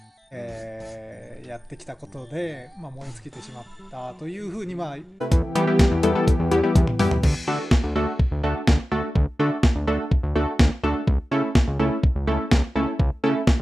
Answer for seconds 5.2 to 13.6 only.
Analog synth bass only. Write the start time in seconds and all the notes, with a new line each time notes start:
5.32 E2
5.55 E3
5.91 E2
6.03 E2
6.39 E2
6.51 E2
6.75 E2
7.00 E2
7.23 D2
7.48 D3
7.84 D2
7.96 D2
8.31 D2
8.43 D2
8.67 D2
8.92 D2
9.16 D2
9.39 D3
9.75 D2
9.87 D2
10.23 D2
10.35 D2
10.59 D2
10.83 D2
11.07 C#2
11.31 C#3
11.67 C#2
11.80 C#2
12.15 C#2
12.27 C#2
12.51 C#2
12.75 C#2
12.99 C#2
13.24 C#3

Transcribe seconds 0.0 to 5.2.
えーやってきたことで、まあ、燃え尽きてしまったというふうに、まあ、あ